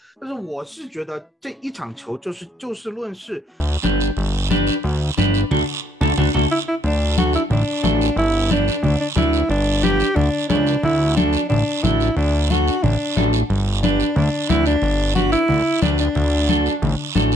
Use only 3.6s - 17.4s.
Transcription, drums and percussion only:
3.83 high conga, short guiro
4.00 short guiro
4.17 high conga, long guiro
4.51 high conga, short guiro
4.67 short guiro
4.83 high conga, long guiro
5.17 high conga, short guiro
5.34 short guiro
5.51 low conga, long guiro
6.01 low conga, long guiro
6.18 low conga, long guiro
6.34 low conga, long guiro
6.84 high conga, long guiro
7.17 high conga, short guiro
7.33 short guiro
7.51 high conga, low conga, long guiro
7.84 high conga, short guiro
8.01 short guiro
8.17 high conga, long guiro
8.50 high conga, short guiro
8.68 short guiro
8.84 high conga, low conga, long guiro
9.16 high conga, low conga, short guiro
9.33 short guiro
9.50 high conga, long guiro
9.83 high conga, short guiro
10.00 short guiro
10.16 high conga, low conga, long guiro
10.50 high conga, short guiro
10.67 short guiro
10.83 high conga, low conga, long guiro
11.17 high conga, short guiro
11.33 short guiro
11.50 high conga, low conga, long guiro
11.84 high conga, low conga, short guiro
12.00 short guiro
12.17 high conga, long guiro
12.50 high conga, short guiro
12.68 short guiro
12.84 high conga, low conga, long guiro
13.16 high conga, short guiro
13.33 short guiro
13.50 high conga, long guiro
13.83 high conga, short guiro
14.00 short guiro
14.16 high conga, low conga, long guiro
14.49 high conga, low conga, short guiro
14.66 short guiro
14.82 high conga, long guiro
15.15 high conga, short guiro
15.32 short guiro
15.48 high conga, low conga, long guiro
15.82 high conga, short guiro
15.98 short guiro
16.15 high conga, low conga, long guiro
16.49 high conga, short guiro
16.66 short guiro
16.82 high conga, low conga, long guiro
17.15 high conga, short guiro
17.32 short guiro

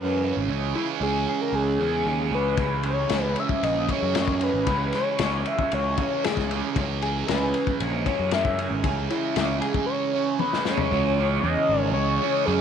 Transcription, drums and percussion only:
2.57 kick, ride
2.83 ride
3.09 snare, ride
3.36 ride
3.49 kick
3.63 ride
3.89 kick, ride
4.15 snare, ride
4.28 kick
4.41 ride
4.67 kick, ride
4.93 snare, ride
5.19 snare, ride
5.46 ride
5.59 kick
5.72 ride
5.98 kick, ride
6.24 snare, ride
6.37 kick, snare
6.51 ride
6.76 kick, ride
7.02 ride
7.28 snare, ride
7.54 ride
7.67 kick
7.80 ride
8.06 kick, ride
8.31 snare, ride
8.45 kick
8.59 ride
8.84 kick, ride
9.10 ride
9.36 snare, ride
9.62 ride
9.74 kick
10.39 high tom
10.53 snare
10.65 snare
10.78 floor tom

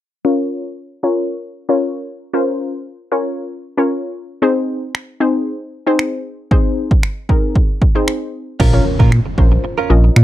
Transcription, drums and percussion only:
4.95 finger snap
5.99 finger snap
6.51 kick
6.91 kick
7.03 finger snap
7.29 kick
7.55 kick
7.82 kick
8.08 finger snap
8.60 kick, crash
9.00 kick
9.12 finger snap
9.38 kick
10.16 finger snap

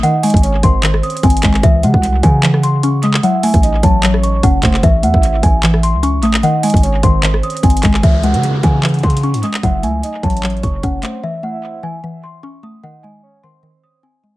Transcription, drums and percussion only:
0.03 closed hi-hat
0.23 closed hi-hat, open hi-hat
0.30 kick, closed hi-hat
0.37 closed hi-hat
0.43 closed hi-hat
0.63 kick, closed hi-hat
0.83 clap, closed hi-hat
0.94 cross-stick
1.03 closed hi-hat
1.10 closed hi-hat
1.17 closed hi-hat
1.23 kick, closed hi-hat
1.30 closed hi-hat
1.37 closed hi-hat
1.43 kick, clap, closed hi-hat
1.54 clap
1.63 kick, closed hi-hat
1.83 closed hi-hat
1.94 kick
2.03 closed hi-hat
2.23 kick, closed hi-hat
2.43 clap, closed hi-hat
2.54 cross-stick
2.63 closed hi-hat
2.83 closed hi-hat
3.03 closed hi-hat
3.14 clap
3.23 closed hi-hat
3.43 closed hi-hat, open hi-hat
3.54 kick, closed hi-hat
3.63 closed hi-hat
3.83 kick, closed hi-hat
4.03 clap, closed hi-hat
4.14 cross-stick
4.24 closed hi-hat
4.43 kick, closed hi-hat
4.63 kick, clap, closed hi-hat
4.74 clap
4.83 kick, closed hi-hat
5.03 closed hi-hat
5.14 kick
5.23 closed hi-hat
5.43 kick, closed hi-hat
5.63 clap, closed hi-hat
5.74 cross-stick
5.83 closed hi-hat
6.03 closed hi-hat
6.23 closed hi-hat
6.34 clap
6.43 closed hi-hat
6.63 closed hi-hat, open hi-hat
6.70 kick, closed hi-hat
6.77 closed hi-hat
6.83 closed hi-hat
7.03 kick, closed hi-hat
7.23 clap, closed hi-hat
7.34 cross-stick
7.43 closed hi-hat
7.50 closed hi-hat
7.57 closed hi-hat
7.63 kick, closed hi-hat
7.70 closed hi-hat
7.77 closed hi-hat
7.83 kick, clap, closed hi-hat
7.94 clap
8.03 kick, closed hi-hat
8.23 closed hi-hat
8.34 closed hi-hat
8.43 closed hi-hat
8.63 kick, closed hi-hat
8.83 clap, closed hi-hat
8.89 closed hi-hat
8.94 closed hi-hat
8.99 closed hi-hat
9.03 kick, closed hi-hat
9.10 closed hi-hat
9.17 closed hi-hat
9.23 closed hi-hat
9.34 closed hi-hat
9.43 closed hi-hat
9.54 clap
9.63 kick, closed hi-hat
9.83 closed hi-hat
10.03 closed hi-hat
10.23 kick, closed hi-hat
10.30 closed hi-hat
10.37 closed hi-hat
10.43 clap, closed hi-hat
10.50 closed hi-hat
10.57 closed hi-hat
10.63 kick, closed hi-hat
10.83 kick, closed hi-hat
11.03 clap, closed hi-hat

